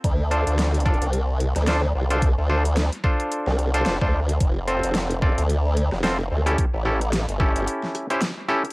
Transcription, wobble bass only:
X:1
M:4/4
L:1/16
Q:"Swing 16ths" 1/4=110
K:F
V:1 name="Wobble bass" clef=bass
D,,3 D,,4 C,,4 D,,3 C,,2- | C,, D,,4 z4 C,,3 F,,, D,,3 | F,,,3 F,,,4 D,,4 F,,,3 D,,2 | z A,,,4 G,,,2 G,,, z8 |]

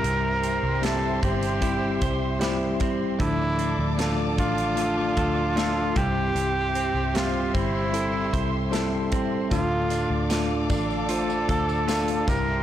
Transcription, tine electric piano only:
X:1
M:4/4
L:1/8
Q:1/4=76
K:Dm
V:1 name="Tine electric piano"
[G,CEG]2 [G,CEG]2 [G,CEG]2 [G,CEG]2 | [F,A,DA]2 [A,DFA]2 [A,DFA]2 [A,DFA] [G,CEG]- | [G,CEG]2 [G,CGe]2 [G,CEA]2 [G,CEA]2 | [A,DFA]2 [A,DFA]2 [A,DFc]2 [A,DFA] [G,CEG] |]
V:2 name="Tine electric piano" clef=bass
G,,2 z6 | A,,3 z4 G,,- | G,,2 z6 | A,,3 z4 G,, |]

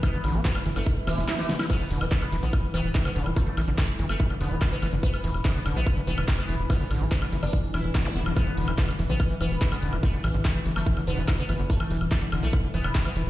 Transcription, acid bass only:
X:1
M:4/4
L:1/16
Q:1/4=144
K:Ephr
V:1 name="Acid bass" clef=bass
E, D, D, B, F D, E, D, z2 E, z E z D, E | E, D, D, F, F D, E, D, z2 E, z E, D, D, F, | F D, E, D, z2 E, z E, D, D, F, F D, E, D, | z2 E, z E, D, D, F, F D, E, D, z2 E, z |
E, D, D, F, F D, E, D, z2 E, z B, z B, F, | E, D, D, F, F D, E, D, z E, E, z E, D, D, F, | F D, E, D, z E, E, z E, D, D, F, F D, E, D, | z E, E, z E, D, D, F, F D, E, D, z E, E, z |]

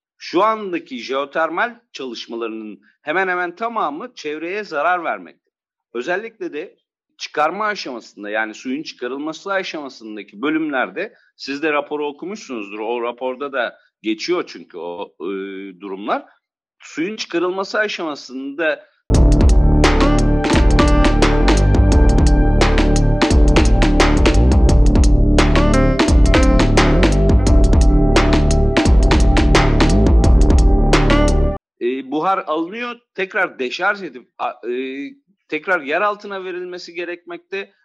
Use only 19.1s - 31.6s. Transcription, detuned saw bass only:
X:1
M:4/4
L:1/8
Q:1/4=173
K:Cmix
V:1 name="Detuned saw bass" clef=bass
D,,,6- D,,, z | D,,,4 D,,, G,,,3 | D,,,6- D,,, z | D,,,6 C,,2 |
D,,,6- D,,, z | D,,,4 D,,, G,,,3 | D,,,6- D,,, z | D,,,6 A,,,2 |
D,,,6- D,,, z |]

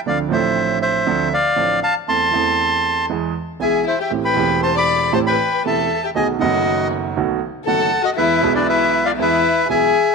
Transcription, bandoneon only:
X:1
M:4/4
L:1/16
Q:1/4=118
K:Am
V:1 name="Bandoneon"
[df]2 [ce]4 [ce]4 [df]4 [fa]2 | [ac']8 z4 [e^g]2 [ce] [e=g]- | [eg] [gb]3 [ac'] [bd']3 [ac'] [gb]3 [ea]3 [eg] | [^d^g]2 [d^f]4 z6 [fa]3 [df] |
[Be]3 [Bd] [Be]3 [df] [Be]4 [e^g]4 |]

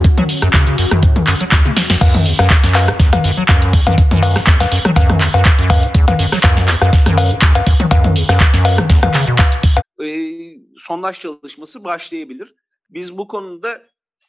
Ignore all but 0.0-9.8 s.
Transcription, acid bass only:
X:1
M:4/4
L:1/16
Q:"Swing 16ths" 1/4=122
K:F#m
V:1 name="Acid bass" clef=bass
F,, F, z F,, C, C, F,, F,, A,, E,, F,, F, E,, C, z F,, | F,,2 E,, F,, z F,,2 A,, E,, F,, F,, F, F,,2 E,, F,, | F,, F,,2 A,, E,, F,, F,, F, F,,2 E,, F,, F,, F,,2 A,, | E,, F,, F,, F, F,,2 E,, F,, z F,,2 A,, E,, F,, F,, F, |
F,,2 E,, F,, z F,,2 A,, E,, F,, C, B,, F,, z2 F,, |]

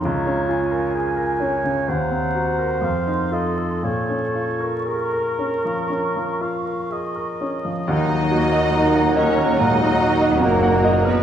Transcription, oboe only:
X:1
M:4/4
L:1/8
Q:1/4=64
K:Bbm
V:1 name="Oboe"
d2 a2 g2 f e | d2 B3 f e2 | [K:Ebm] g8 |]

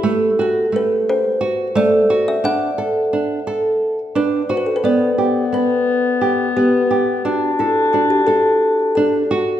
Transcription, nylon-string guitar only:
X:1
M:7/8
L:1/8
Q:1/4=87
K:Dmix
V:1 name="Nylon-string guitar"
A, F A,2 F A, F | D A D A2 D F | B, G B,2 G B, G | D A D A2 D F |]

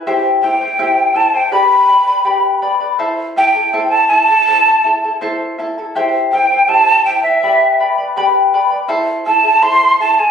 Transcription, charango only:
X:1
M:2/4
L:1/16
Q:1/4=81
K:Am
V:1 name="Charango"
[EGceg]2 [Eceg] [Ecg] [EGceg]2 [Eceg] [Ecg] | [GBdgb]2 [Bdgb] [Bdb] [GBdgb]2 [Bdgb] [Bdb] | [EAcea]2 [EAea] [EAa] [EAcea]2 [EAea] [EAa] | [EAcea]2 [EAea] [EAa] [EAcea]2 [EAea] [EAa] |
[EGceg]2 [Eceg] [Ecg] [EGceg]2 [Eceg] [Ecg] | [GBdgb]2 [Bdgb] [Bdb] [GBdgb]2 [Bdgb] [Bdb] | [EAcea]2 [EAea] [EAa] [EAcea]2 [EAea] [EAa] |]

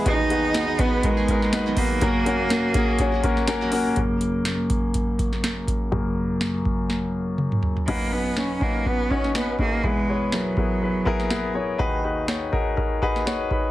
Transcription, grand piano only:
X:1
M:4/4
L:1/8
Q:"Swing 16ths" 1/4=123
K:F#mix
V:1 name="Grand piano"
[B,DFG] [B,DFG] [B,DFB] [B,DFB] [B,DFA] [B,DFA] [B,DFB] [B,DFB] | [A,CFA] [A,CFc] [A,CFA] [A,CFG] [A,CFc] [A,CFA] [A,CFA] [A,CFA] | z8 | z8 |
[CDFB] [CDFB] [CDFB] [CDFB] [CDFB] [CDFc] [CDFB] [CDFG] | [B,EGB] [B,EGc] [B,EGA] [B,EGA] [B,EGB] [B,EGA] [B,EGA] [B,EGc] | [DFGB] [DFGB] [DFGc] [DFGA] [DFGA] [DFGB] [DFGc] [DFGB] |]
V:2 name="Grand piano" clef=bass
[D,,D,]8 | [F,,C,]8 | [F,,C,A,] z6 z | [F,,C,A,]8 |
[B,,,F,,]8 | [E,,B,,]8 | [D,,D,]8 |]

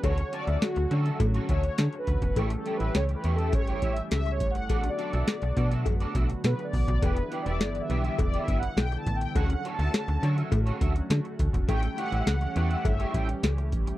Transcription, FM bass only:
X:1
M:4/4
L:1/16
Q:1/4=103
K:D
V:1 name="FM bass" clef=bass
D,,2 z D,, z D,, D,2 A,,2 D,,2 D, z D,, E,,, | A,,,2 z A,,, C,,2 E,,2 G,,,2 A,,,2 C,,2 F,,,2 | B,,,2 z B,,, z B,,, B,,2 F,,2 B,,,2 B,, z B,,, B,,, | E,,,2 z E,,, G,,,2 B,,,2 E,,,2 G,,,2 B,,,2 A,,,2 |
D,,2 z D,, z D,, D,2 A,,2 D,,2 D, z D,, E,,, | A,,,2 z A,,, C,,2 E,,2 G,,,2 A,,,2 C,,2 F,,,2 |]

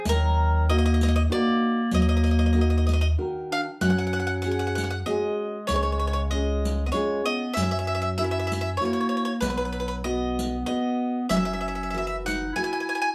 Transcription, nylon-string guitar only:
X:1
M:3/4
L:1/8
Q:"Swing" 1/4=96
K:Ebm
V:1 name="Nylon-string guitar"
E,2 [EGB]2 [EGB]2 | G,2 [EGB]2 [E,GB]2 | [K:F#] F,2 [CFG]2 [CFG]2 | C,2 [CEG]2 [CEG]2 |
F,2 [=EFA]2 [EFA]2 | B,2 [FBd]2 [FBd]2 | F,2 [=E,FA]2 [=EFA]2 |]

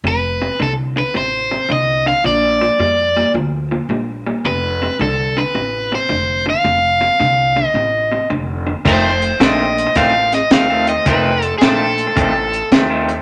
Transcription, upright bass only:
X:1
M:4/4
L:1/8
Q:"Swing" 1/4=109
K:Fmix
V:1 name="Upright bass" clef=bass
F,,,2 C,,2 A,,,2 C,,2 | B,,,2 F,,2 D,,2 B,,,2 | F,,,2 C,,2 A,,,2 F,,,2 | F,,,2 C,,2 A,,,2 F,,,2 |
F,,,2 B,,,2 A,,,2 E,,2 | F,,,2 B,,,2 A,,,2 E,,2 |]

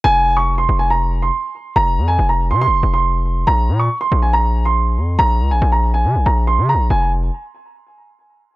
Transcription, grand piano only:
X:1
M:4/4
L:1/16
Q:1/4=140
K:Fm
V:1 name="Grand piano"
a3 d'2 c'2 a b3 c'4- c' | b3 a2 b2 c' c'3 c'4- c' | b3 d'2 c'2 a b3 c'4- c' | b3 a2 b2 a3 b2 c'2 b2 |
a2 z12 z2 |]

